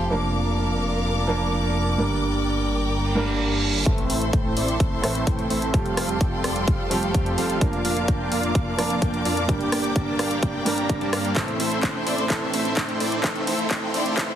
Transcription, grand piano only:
Already playing: F3 A3 C4 G4
0.10 F3 A#3 D4 A#4
1.27 F3 A#3 D4 A#4
1.98 G2 G3 A#3 D4 A#4
3.15 G2 G3 A#3 D4 A#4
3.85 A2 E3 A3 C4 A4
5.02 A2 E3 A3 C4 A4
5.73 F3 A3 C4 G4
6.90 F3 A3 C4 G4
7.60 F3 A#3 D4 A#4
8.77 F3 A#3 D4 A#4
9.48 G2 G3 A#3 D4 A#4
10.65 G2 G3 A#3 D4 A#4
11.35 A2 E3 A3 C4 A4
12.29 A2 E3 A3 C4 A4
13.23 A2 E3 A3 C4 A4
14.16 A2 E3 A3 C4 A4

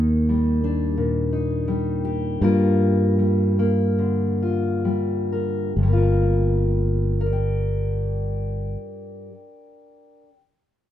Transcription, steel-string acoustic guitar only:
Already playing: D#3 A#3 D#4
0.29 G3
0.64 D4
0.98 A#2
1.33 D#4
1.68 G3
2.05 G4
2.42 G2 G3 A#3 F4 A#4
3.19 G3
3.59 A#3
3.99 D3
4.42 F4
4.85 G3
5.32 A#4
5.78 G2
5.83 G3
5.88 A#3
5.93 F4
5.97 A#4
7.21 A#4
7.26 D5
7.33 G5

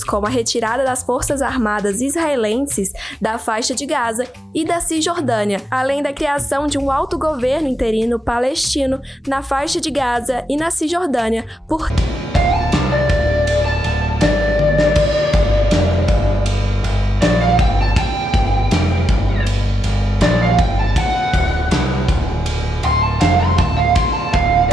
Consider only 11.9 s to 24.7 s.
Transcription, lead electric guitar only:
12.35 F5
12.54 A5
12.92 D5
13.66 A5
14.22 D5
17.22 D5
17.41 F5
17.60 G5
17.81 A5
17.99 G5
20.22 D5
20.42 F5
20.60 G5
20.79 A5
20.98 F#5
22.85 C6
23.02 A5
23.21 F5
23.40 C6
23.59 A5
23.77 F5
23.95 C6
24.13 A5
24.33 F5
24.69 D5

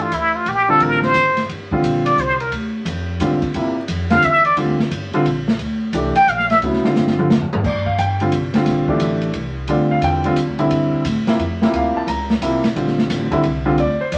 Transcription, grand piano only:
Already playing: D4 G4
0.69 D3 G3 C4 F4
1.72 D3 G3 C4 F4
3.21 D3 G3 C4 F4
3.55 C3 F3 A#3 E4
4.11 D3 G3 C4 F4
4.57 D3 G3 C4 F4
5.14 D3 G3 C4 F4
5.94 E3 A3 D4 G4
6.63 C#3 F#3 B3 E4
6.84 D3 G3 C4 F4
7.19 D3 G3 C4 F4
7.66 D5
7.86 F5
7.99 G5
8.21 D3 G3 C4 F4
8.55 D3 G3 C4 F4
8.88 E3 A3 D4 G4
9.69 D3 G3 C4 F4 D5
9.91 F5
10.04 G5
10.25 D3 G3 C4 F4
10.59 D3 G3 C4 E4
11.27 C3 F3 A#3 E4
11.62 C3 F3 A#3 E4
11.76 F5
11.97 A5
12.08 A#5
12.42 C3 F3 A#3 E4
12.76 D3 G3 C4 F4
13.31 D3 G3 C4 E4
13.66 D3 G3 C4 F4
13.80 D5
14.01 C5
14.14 D5

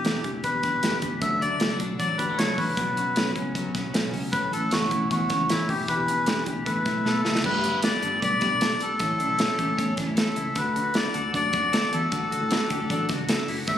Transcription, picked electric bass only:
Already playing: E1
0.24 E1
0.63 E1
0.83 F#1
1.02 G1
1.22 D2
1.60 C#2
1.80 B1
2.00 A1
2.19 D2
2.38 C#2
2.58 A1
2.77 B1
3.07 B1
3.35 C#2
3.75 B1
3.94 B1
4.13 C#2
4.33 A1
4.71 F#1
4.91 E1
5.11 E2
5.30 C#2
5.49 A1
5.69 E1
5.89 E1
6.17 E1
6.47 E1
6.66 A1
6.86 B1
7.05 B1
7.25 C#2
7.44 G1
8.03 G1
8.22 B1
8.42 B1
9.00 A1
9.29 B1
9.59 A1
9.79 E2
9.98 A1
10.37 C#2
10.56 D2
11.15 D2
11.34 F#2
11.54 F#2
11.73 D2
11.92 E2
12.12 D2
12.41 A2
12.71 D2
12.90 A1
13.09 C#2
13.48 F#1
13.68 G1

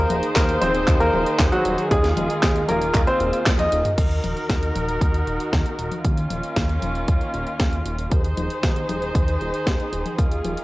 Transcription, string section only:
Already playing: D#3 D#4 G#4 C5
1.91 A#3 F4
3.98 D#3 D#4 F#4 A#4
6.05 D#3 A#3 C#4 F4
8.12 D#3 D#4 G#4 C5
10.19 A#3 F4

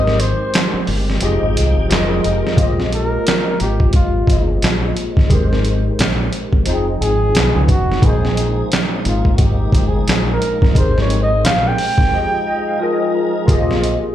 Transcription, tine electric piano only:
Already playing: G#3 D#4 G4 A#4 C5
1.21 F3 F4 G4 G#4 D#5
1.88 F3 F4 G4 G#4 A#4 D#5
2.55 G#3 A#3 F4 G4
2.61 C5 D#5
4.28 A#3 F4 G4 G#4 C5 D#5
5.27 G#3 D#4 G4
5.33 A#4 C5
6.66 F3 C4 D#4 G#4 G5
7.34 B2 A3 C#4 D#4 B4
8.00 A#2 F3 G#3
8.04 D#4 C5 G5
9.72 A#2 F3 G#3 D#4 C5 G5
10.73 G#3 D#4 G4
10.79 A#4 C5
12.11 F3 F4 G4 G#4 D#5
12.47 D#5
12.67 F5
12.80 F3 F4 G#4 A#4 D#5 G5 G#5
13.15 A#5
13.45 A#3 F4 G4
13.50 G#4 C5 D#5

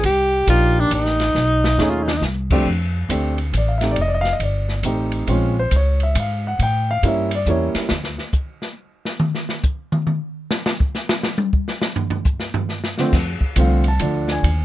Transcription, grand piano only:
0.48 A#3 D4 D#4 G4
1.79 A3 C#4 D#4 G#4
2.52 F2 A3 C4 D4 G4
3.09 A3 C4 D4 G4
3.57 D5
3.68 F5
3.78 A3 E5
3.82 C4 D#4 G4
3.92 D5
4.01 D#5
4.08 D5
4.14 D#5
4.21 F5
4.33 D#5
4.43 D5
4.84 A3 C4 D#4 G4
5.27 G#3 C4 C#4 F4
5.59 C5
5.76 C#5
6.03 E5
6.20 F5
6.47 F#5
6.63 G5
6.91 F5
7.03 G3 A#3 C#4 E4
7.08 E5
7.35 D5
7.48 G3 A#3 C#4 E4 C#5
12.99 D3 F3 A3 C4
13.56 D3 F3 A3 C4 F5
13.88 A5
14.00 D3 F3 A3 D4
14.32 G#5

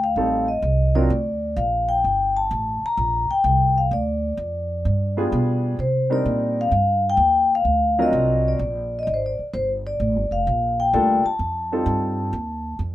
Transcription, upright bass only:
Already playing: D2
0.16 A1
0.62 C2
1.10 D2
1.57 A#1
2.04 G1
2.51 A1
2.83 muted upright bass stroke
2.97 A#1
3.31 muted upright bass stroke
3.44 C2
3.91 D2
4.37 F2
4.85 G2
5.32 B2
5.79 C3
6.26 A#2
6.72 G2
7.17 D#2
7.65 D2
8.13 C2
8.59 A#1
9.07 G#1
9.39 muted upright bass stroke
9.54 G1
10.00 A1
10.16 G1
10.31 F1
10.47 A#1
10.94 D2
11.25 muted upright bass stroke
11.39 F2
11.86 G2
12.33 D#2
12.79 F2

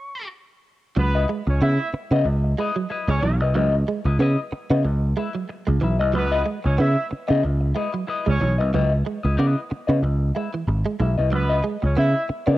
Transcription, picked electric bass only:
0.97 C#2
1.47 C#2
1.62 C#3
1.93 muted picked electric bass stroke
2.11 C#3
2.25 C#2
3.08 C#2
3.22 B1
3.40 C2
3.54 C#2
4.05 C#2
4.19 C#3
4.52 muted picked electric bass stroke
4.70 C#3
4.85 C#2
5.68 C#2
5.82 B1
6.00 C2
6.15 C#2
6.65 C#2
6.80 C#3
7.12 muted picked electric bass stroke
7.30 C#3
7.44 C#2
8.27 C#2
8.41 B1
8.60 C2
8.74 C#2
9.25 C#2
9.39 C#3
9.72 muted picked electric bass stroke
9.89 C#3
10.03 C#2
10.67 G#1
11.00 B1
11.18 C2
11.32 C#2
11.83 C#2
11.98 C#3
12.30 muted picked electric bass stroke
12.48 C#3

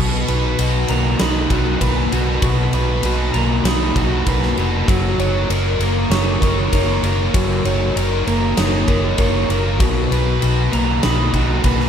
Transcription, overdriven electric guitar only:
Already playing: B2
0.29 B4
0.59 F#4
0.90 A#3
1.20 D#4
1.50 F#4
1.81 B4
2.13 F#4
2.44 B2
2.74 B4
3.06 F#4
3.37 A#3
3.67 D#4
3.98 F#4
4.28 B4
4.59 F#4
4.90 F#3
5.20 C#5
5.50 A#4
5.83 A#3
6.13 D#4
6.44 A#4
6.75 C#5
7.05 A#4
7.36 F#3
7.66 C#5
7.97 A#4
8.28 A#3
8.58 D#4
8.88 A#4
9.18 C#5
9.50 A#4
9.80 B2
10.12 B4
10.43 F#4
10.72 A#3
11.04 D#4
11.34 F#4
11.65 B4

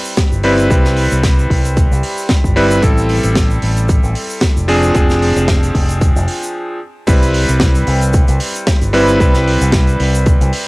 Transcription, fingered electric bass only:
0.32 G1
0.71 C2
1.12 C2
1.50 C2
1.91 C2
2.44 G1
2.83 A1
3.24 A1
3.62 A1
4.03 A1
4.56 F1
4.95 F1
5.36 F1
5.75 F1
6.16 F1
7.08 C2
7.49 C2
7.87 C2
8.28 C2
8.81 G1
9.20 C2
9.61 C2
10.00 C2
10.41 C2

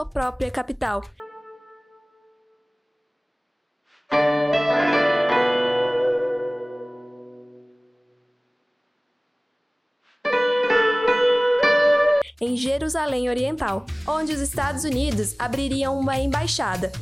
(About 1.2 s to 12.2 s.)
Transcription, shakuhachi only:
4.11 D5
4.52 E5
4.93 D5
5.33 B4
10.25 D5
10.30 B4
10.68 A4
11.05 B4
11.60 D5

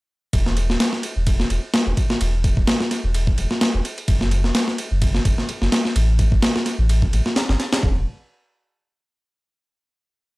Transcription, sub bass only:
0.33 E1
0.70 D1
1.16 E1
1.50 E1
1.87 E1
2.21 E1
2.57 D1
3.04 E1
3.38 E1
3.74 E1
4.08 F#1
4.45 E1
4.91 F#1
5.25 F#1
5.62 F#1
5.96 A1
6.32 G1
6.79 A1
7.13 A1
7.49 G1
7.83 E1

